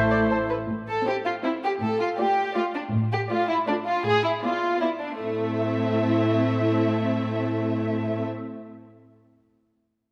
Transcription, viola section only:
Already playing: E4
1.06 C4 E4
1.44 C4 E4
2.19 A3 F4
2.57 A3 F4
3.31 A3 F4
3.69 A3 F4
4.43 B3 E4
4.82 B3 E4
5.21 C4 E4

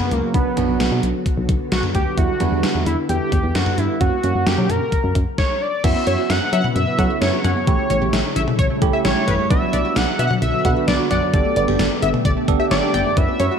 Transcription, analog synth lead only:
Already playing: B3
0.12 A#3
0.34 B3
1.72 F#4
1.95 G4
2.18 F#4
2.87 E4
3.09 G4
3.55 F#4
3.78 E4
4.01 F#4
4.47 G4
4.70 A#4
5.38 C#5
5.61 D5
5.84 E5
6.30 F#5
6.60 F#5
6.75 E5
7.21 C#5
7.44 C#5
9.05 C#5
9.50 E5
9.96 F#5
10.27 F#5
10.42 E5
10.87 D5
11.11 D5
11.33 D5
12.71 D5
13.17 E5

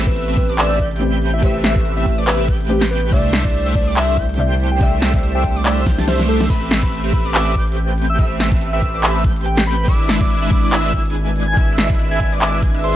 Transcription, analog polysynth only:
0.07 A3 C4 G4 B4 E5
0.28 A3 C4 G4 B4 E5
0.49 A3 C4 G4 B4 D5
0.58 A3 C4 G4 B4 E5
0.79 A3 G4
1.43 A3 C4 G4 B4 E5
1.76 A3 C4 G4 B4 E5
1.97 A3 C4 G4 B4 E5
2.18 A3 C4 G4 B4 D5
2.27 A3 C4 G4 B4 E5
2.48 A3 C4 G4 B4 G5
3.12 A3 D4 G4 C5 E5
3.45 A3 D4 G4 C5 E5
3.66 A3 D4 G4 C5 E5
3.87 A3 D4 G4 C5 D5
3.96 A3 D4 G4 C5 E5
4.17 A3 D4 G4 C5 G5
4.81 A3 D4 G4 C5 E5
5.14 A3 D4 G4 C5 E5
5.35 A3 D4 G4 C5 E5
5.56 A3 D4 G4 C5 D5
5.65 A3 D4 G4 C5 E5
5.98 A3 D4 G4 C5 A5
6.08 A3 D4 G4 C5 E5
6.40 A3 D4 G4 C5 E5
6.50 A3 C4 G4 B4 E5
6.83 A3 C4 G4 B4 E5
7.04 A3 C4 G4 B4 E5
7.25 A3 C4 G4 B4 D5
7.34 A3 C4 G4 B4 E5
7.56 G4
8.19 A3 C4 G4 B4 E5
8.52 A3 C4 G4 B4 E5
8.73 A3 C4 G4 B4 E5
8.94 A3 C4 G4 B4 D5
9.03 A3 C4 G4 B4 E5
9.24 A3 G4
9.88 G#3 D4 E4 B4 E5
10.21 G#3 E4 B4 E5
10.42 G#3 D4 E4 B4 E5
10.63 G#3 D4 E4 B4 D5
10.73 G#3 D4 E4 B4 E5
10.94 G#3 D4 E4 B4 G#5
11.57 G#3 D4 E4 B4 E5
11.90 G#3 E4 B4 E5
12.11 G#3 D4 E4 B4 E5
12.32 G#3 D4 E4 B4 D5
12.41 G#3 D4 E4 B4 E5
12.62 G#3 D4 E4 B4 G#5
12.74 G#3 D4 E4 B4 E5
12.84 G#3 D4 E4 B4 E5

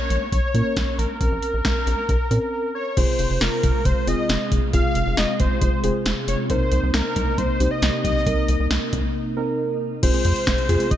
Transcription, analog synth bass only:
0.10 A#1
0.32 A#1
0.54 A#2
0.77 A#1
0.99 A#1
1.21 A#1
1.32 A#1
1.54 A#1
1.65 A#1
1.87 A#1
2.09 A#1
2.31 A#2
2.97 F1
3.19 F1
3.30 F1
3.41 F1
3.63 F1
3.85 F1
4.07 F1
4.29 F1
4.51 F1
4.74 F1
4.96 F1
5.06 F1
5.18 F1
5.40 F1
5.62 F1
5.84 F1
6.06 F1
6.28 F1
6.50 C2
6.72 C2
6.83 C2
6.94 C2
7.16 C2
7.38 C2
7.60 C2
7.82 C2
8.05 C2
8.27 C2
8.49 C2
8.60 C2
8.71 C2
8.93 C2
10.03 F1
10.25 F2
10.47 F1
10.69 F2
10.91 F1

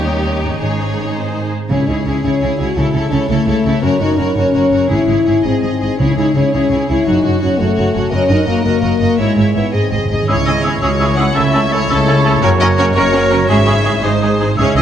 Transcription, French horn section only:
Already playing: G3 C#4
0.60 D#3 C#4
1.16 C4
1.71 C#4
1.88 D#4
2.07 C#4
2.24 C#4
2.58 F#4
2.77 E4
3.11 C#4
3.29 A3
3.82 C#4
4.01 D#4
4.19 C#4
4.36 C#4
4.90 E4
5.45 C4
5.99 C#4
6.17 D#4
6.36 C#4
6.55 C#4
6.89 E4
7.07 D#4
7.41 C#4
7.59 A3
8.13 C#4
8.31 D#4
8.48 A#3
8.65 A#3
9.19 G#3
9.55 B3
9.73 C4
10.29 C#4 E4
10.81 C#4 E4
11.35 C#4 E4
11.89 C#4 E4
12.43 C#4 F#4
12.96 C#4 F#4
13.49 C#4 G#4
14.02 G#3 G#4
14.58 C#4 G#4

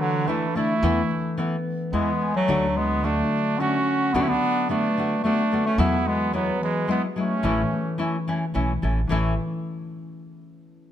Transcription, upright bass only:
0.83 E2
1.93 E2
2.49 D2
4.14 D2
5.78 E2
7.43 A1
8.55 B1
8.83 A1
9.09 A1

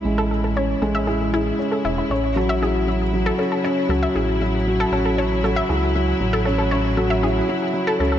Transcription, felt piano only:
Already playing: G#3 C#4 E4
0.05 G#3
0.56 C#4
0.82 G#3
1.07 E4
1.33 G#4
1.59 C#4
2.11 C#4
2.36 F#3
2.62 E4
2.87 F#3
3.13 F#3
3.38 C#4
3.64 C#4
3.89 F#3
4.15 E4
4.41 F#3
4.67 F#3
4.92 C#4
5.18 C#4
5.44 F#3
5.70 E4
5.96 F#3
6.21 F#3
6.46 C#4
6.72 C#4
6.97 F#3
7.23 E4
7.49 F#3
7.74 F#3
7.99 C#4

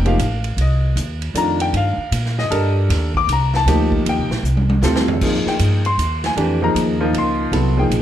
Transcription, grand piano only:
0.05 F3 A#3 D#4 G4 F5
0.61 D#5
1.34 D#3 A3 D4 F4 A#5
1.61 G5
1.77 F5
2.39 D#5
2.51 D4 G4 A4 A#4
3.17 D6
3.33 A#5
3.56 A5
3.67 F3 A#3 D#4 G4
4.09 G5
4.83 G3 C4 F4 A4
5.22 F3 A#3 D#4 G#4
5.48 G5
5.86 C6
6.26 G#5
6.36 E3 A3 D4 G4
6.62 F3 A#3 D#4 G#4 A#5
7.00 F3 A#3 D#4 F4
7.18 C6
7.52 F#3 B3 E4 A4
7.77 F3 A#3 D#4 G#4 G5

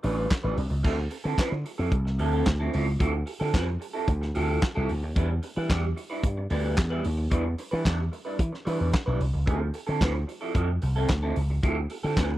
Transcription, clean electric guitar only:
0.03 G3 D4 F4 B4
0.17 G3 D4 F4 B4
0.30 muted clean electric guitar stroke
0.44 G3 D4 F4 B4
0.57 muted clean electric guitar stroke
0.70 muted clean electric guitar stroke
0.83 F3 C4 E4 A4
0.97 muted clean electric guitar stroke
1.10 muted clean electric guitar stroke
1.24 F3 C4 E4 A4
1.37 F3 C4 E4 B4
1.51 muted clean electric guitar stroke
1.65 muted clean electric guitar stroke
1.78 F3 C4 E4 A4
1.92 muted clean electric guitar stroke
2.05 muted clean electric guitar stroke
2.19 F3 C4 E4 A4
2.33 F3 C4 E4 A4
2.46 muted clean electric guitar stroke
2.60 F3 C4 E4 A4
2.73 F3 C4 E4 A4
2.87 muted clean electric guitar stroke
2.99 F3 C4 E4 A4
3.13 muted clean electric guitar stroke
3.26 muted clean electric guitar stroke
3.40 F3 C4 E4 A4
3.54 F3 C4 E4 B4
3.67 muted clean electric guitar stroke
3.80 muted clean electric guitar stroke
3.93 F3 C4 E4 A4
4.08 muted clean electric guitar stroke
4.21 muted clean electric guitar stroke
4.35 F3 C4 E4 A4
4.49 F3 C4 E4 A4
4.75 F3 C4 E4 A4
4.89 muted clean electric guitar stroke
5.03 muted clean electric guitar stroke
5.16 G3 D4 E4 B4
5.29 muted clean electric guitar stroke
5.43 muted clean electric guitar stroke
5.56 G3 D4 E4 B4
5.69 G3 D4 E4 D5
5.83 muted clean electric guitar stroke
5.96 muted clean electric guitar stroke
6.10 G3 D4 E4 B4
6.24 muted clean electric guitar stroke
6.38 muted clean electric guitar stroke
6.50 G3 D4 E4 B4
6.64 G3 D4 E4 B4
6.77 muted clean electric guitar stroke
6.90 G3 D4 E4 B4
7.04 muted clean electric guitar stroke
7.18 muted clean electric guitar stroke
7.31 G3 D4 E4 B4
7.45 muted clean electric guitar stroke
7.59 muted clean electric guitar stroke
7.71 G3 D4 E4 B4
7.85 G3 D4 E4 D5
7.99 muted clean electric guitar stroke
8.12 muted clean electric guitar stroke
8.25 G3 D4 E4 B4
8.40 muted clean electric guitar stroke
8.52 muted clean electric guitar stroke
8.65 G3 D4 E4 B4
8.79 G3 D4 E4 B4
8.92 muted clean electric guitar stroke
9.06 G3 D4 E4 B4
9.20 muted clean electric guitar stroke
9.34 muted clean electric guitar stroke
9.46 F3 C4 E4 A4
9.60 muted clean electric guitar stroke
9.74 muted clean electric guitar stroke
9.87 F3 C4 E4 A4
10.01 F3 C4 E4 B4
10.14 muted clean electric guitar stroke
10.27 muted clean electric guitar stroke
10.41 F3 C4 E4 A4
10.54 F3 C4 E4 A4
10.68 muted clean electric guitar stroke
10.82 muted clean electric guitar stroke
10.96 F3 C4 E4 A4
11.09 muted clean electric guitar stroke
11.23 F3 C4 E4 A4
11.36 muted clean electric guitar stroke
11.50 muted clean electric guitar stroke
11.63 F3 C4 E4 A4
11.77 muted clean electric guitar stroke
11.90 muted clean electric guitar stroke
12.03 F3 C4 E4 A4
12.17 F3 C4 E4 B4
12.31 muted clean electric guitar stroke

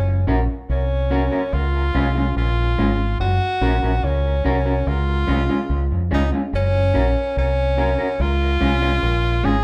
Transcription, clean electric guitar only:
0.27 C#4 F#4 A#4
1.11 C#4 F#4 A#4
1.31 C#4 F#4 A#4
1.94 G#3 C#4 F4
2.15 G#3 C#4 F4
2.78 G#3 C#4 F4
3.61 C#4 F#4 A#4
3.83 C#4 F#4 A#4
4.44 C#4 F#4 A#4
4.65 C#4 F#4 A#4
5.27 G#3 C#4 F4
5.49 G#3 C#4 F4
6.11 G#3 C#4 F4
6.32 G#3 C#4 F4
6.94 C#4 F#4 A#4
7.77 C#4 F#4 A#4
7.98 C#4 F#4 A#4
8.60 G#3 C#4 F4
8.82 G#3 C#4 F4
9.43 G#3 C#4 F4

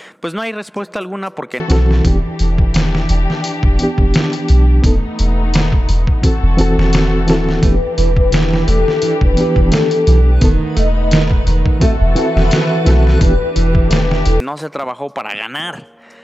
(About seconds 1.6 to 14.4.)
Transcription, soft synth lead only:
7.64 B4
8.18 B4
8.68 A4
9.22 B4
9.74 A4
10.78 D#5
11.82 E5
13.22 B4
13.76 B4
14.27 A4

